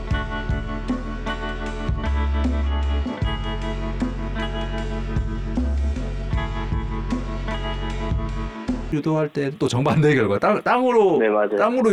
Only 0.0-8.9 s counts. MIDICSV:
0, 0, Header, 1, 4, 480
1, 0, Start_track
1, 0, Key_signature, 3, "minor"
1, 0, Tempo, 779221
1, 64, Time_signature, 4, 2, 24, 8
1, 5497, End_track
2, 0, Start_track
2, 0, Title_t, "Clean electric guitar"
2, 0, Program_c, 0, 27
2, 45, Note_on_c, 0, 57, 81
2, 66, Note_on_c, 0, 62, 70
2, 86, Note_on_c, 0, 66, 87
2, 749, Note_off_c, 0, 57, 0
2, 760, Note_off_c, 0, 62, 0
2, 769, Note_off_c, 0, 66, 0
2, 777, Note_on_c, 0, 57, 75
2, 786, Note_on_c, 0, 62, 73
2, 798, Note_on_c, 0, 66, 91
2, 1239, Note_off_c, 0, 57, 0
2, 1244, Note_off_c, 0, 62, 0
2, 1250, Note_off_c, 0, 66, 0
2, 1254, Note_on_c, 0, 57, 86
2, 1262, Note_on_c, 0, 62, 78
2, 1271, Note_on_c, 0, 64, 89
2, 1601, Note_off_c, 0, 57, 0
2, 1605, Note_off_c, 0, 62, 0
2, 1609, Note_off_c, 0, 64, 0
2, 1623, Note_on_c, 0, 57, 63
2, 1632, Note_on_c, 0, 62, 58
2, 1641, Note_on_c, 0, 68, 67
2, 1948, Note_off_c, 0, 57, 0
2, 1956, Note_off_c, 0, 62, 0
2, 1956, Note_on_c, 0, 57, 84
2, 1960, Note_off_c, 0, 68, 0
2, 1978, Note_on_c, 0, 64, 74
2, 2000, Note_on_c, 0, 68, 94
2, 2664, Note_off_c, 0, 57, 0
2, 2676, Note_off_c, 0, 64, 0
2, 2683, Note_on_c, 0, 57, 78
2, 2687, Note_off_c, 0, 68, 0
2, 2701, Note_on_c, 0, 64, 75
2, 2725, Note_on_c, 0, 68, 85
2, 3868, Note_off_c, 0, 57, 0
2, 3877, Note_off_c, 0, 64, 0
2, 3887, Note_on_c, 0, 57, 81
2, 3889, Note_off_c, 0, 68, 0
2, 3909, Note_on_c, 0, 64, 70
2, 3927, Note_on_c, 0, 68, 86
2, 4590, Note_off_c, 0, 57, 0
2, 4601, Note_off_c, 0, 64, 0
2, 4608, Note_on_c, 0, 57, 83
2, 4610, Note_off_c, 0, 68, 0
2, 4629, Note_on_c, 0, 64, 72
2, 4647, Note_on_c, 0, 68, 89
2, 5497, Note_off_c, 0, 57, 0
2, 5497, Note_off_c, 0, 64, 0
2, 5497, Note_off_c, 0, 68, 0
2, 5497, End_track
3, 0, Start_track
3, 0, Title_t, "Sub bass"
3, 0, Program_c, 1, 38
3, 66, Note_on_c, 1, 28, 88
3, 1261, Note_off_c, 1, 28, 0
3, 1265, Note_on_c, 1, 37, 94
3, 1852, Note_off_c, 1, 37, 0
3, 1982, Note_on_c, 1, 30, 86
3, 3423, Note_on_c, 1, 37, 84
3, 3432, Note_off_c, 1, 30, 0
3, 3638, Note_off_c, 1, 37, 0
3, 3665, Note_on_c, 1, 30, 80
3, 3879, Note_off_c, 1, 30, 0
3, 3899, Note_on_c, 1, 30, 92
3, 5210, Note_off_c, 1, 30, 0
3, 5342, Note_on_c, 1, 28, 98
3, 5497, Note_off_c, 1, 28, 0
3, 5497, End_track
4, 0, Start_track
4, 0, Title_t, "Drums"
4, 65, Note_on_c, 9, 51, 85
4, 66, Note_on_c, 9, 36, 96
4, 126, Note_off_c, 9, 51, 0
4, 128, Note_off_c, 9, 36, 0
4, 302, Note_on_c, 9, 36, 83
4, 308, Note_on_c, 9, 51, 61
4, 364, Note_off_c, 9, 36, 0
4, 369, Note_off_c, 9, 51, 0
4, 541, Note_on_c, 9, 51, 78
4, 549, Note_on_c, 9, 38, 122
4, 603, Note_off_c, 9, 51, 0
4, 610, Note_off_c, 9, 38, 0
4, 781, Note_on_c, 9, 51, 68
4, 842, Note_off_c, 9, 51, 0
4, 917, Note_on_c, 9, 51, 38
4, 978, Note_off_c, 9, 51, 0
4, 1023, Note_on_c, 9, 51, 78
4, 1084, Note_off_c, 9, 51, 0
4, 1162, Note_on_c, 9, 36, 95
4, 1223, Note_off_c, 9, 36, 0
4, 1265, Note_on_c, 9, 51, 63
4, 1327, Note_off_c, 9, 51, 0
4, 1503, Note_on_c, 9, 51, 83
4, 1507, Note_on_c, 9, 38, 115
4, 1565, Note_off_c, 9, 51, 0
4, 1569, Note_off_c, 9, 38, 0
4, 1742, Note_on_c, 9, 51, 56
4, 1803, Note_off_c, 9, 51, 0
4, 1883, Note_on_c, 9, 38, 47
4, 1945, Note_off_c, 9, 38, 0
4, 1982, Note_on_c, 9, 51, 76
4, 1983, Note_on_c, 9, 36, 98
4, 2044, Note_off_c, 9, 51, 0
4, 2045, Note_off_c, 9, 36, 0
4, 2117, Note_on_c, 9, 51, 39
4, 2178, Note_off_c, 9, 51, 0
4, 2226, Note_on_c, 9, 51, 67
4, 2288, Note_off_c, 9, 51, 0
4, 2463, Note_on_c, 9, 51, 83
4, 2472, Note_on_c, 9, 38, 104
4, 2525, Note_off_c, 9, 51, 0
4, 2534, Note_off_c, 9, 38, 0
4, 2706, Note_on_c, 9, 51, 60
4, 2768, Note_off_c, 9, 51, 0
4, 2839, Note_on_c, 9, 51, 43
4, 2901, Note_off_c, 9, 51, 0
4, 2944, Note_on_c, 9, 51, 74
4, 3005, Note_off_c, 9, 51, 0
4, 3181, Note_on_c, 9, 36, 87
4, 3181, Note_on_c, 9, 51, 68
4, 3242, Note_off_c, 9, 51, 0
4, 3243, Note_off_c, 9, 36, 0
4, 3420, Note_on_c, 9, 46, 72
4, 3432, Note_on_c, 9, 38, 116
4, 3482, Note_off_c, 9, 46, 0
4, 3493, Note_off_c, 9, 38, 0
4, 3556, Note_on_c, 9, 51, 46
4, 3618, Note_off_c, 9, 51, 0
4, 3670, Note_on_c, 9, 51, 59
4, 3671, Note_on_c, 9, 38, 35
4, 3732, Note_off_c, 9, 38, 0
4, 3732, Note_off_c, 9, 51, 0
4, 3899, Note_on_c, 9, 36, 90
4, 3901, Note_on_c, 9, 51, 84
4, 3960, Note_off_c, 9, 36, 0
4, 3962, Note_off_c, 9, 51, 0
4, 4141, Note_on_c, 9, 36, 85
4, 4144, Note_on_c, 9, 51, 61
4, 4203, Note_off_c, 9, 36, 0
4, 4205, Note_off_c, 9, 51, 0
4, 4378, Note_on_c, 9, 51, 94
4, 4387, Note_on_c, 9, 38, 97
4, 4439, Note_off_c, 9, 51, 0
4, 4449, Note_off_c, 9, 38, 0
4, 4624, Note_on_c, 9, 51, 63
4, 4686, Note_off_c, 9, 51, 0
4, 4766, Note_on_c, 9, 51, 40
4, 4828, Note_off_c, 9, 51, 0
4, 4865, Note_on_c, 9, 51, 81
4, 4926, Note_off_c, 9, 51, 0
4, 4997, Note_on_c, 9, 36, 97
4, 5058, Note_off_c, 9, 36, 0
4, 5105, Note_on_c, 9, 51, 63
4, 5167, Note_off_c, 9, 51, 0
4, 5347, Note_on_c, 9, 51, 86
4, 5352, Note_on_c, 9, 38, 106
4, 5409, Note_off_c, 9, 51, 0
4, 5413, Note_off_c, 9, 38, 0
4, 5497, End_track
0, 0, End_of_file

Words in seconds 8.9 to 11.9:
유도할 때또 정반대의 결과 땅, 땅으로 네 맞아요. 땅으로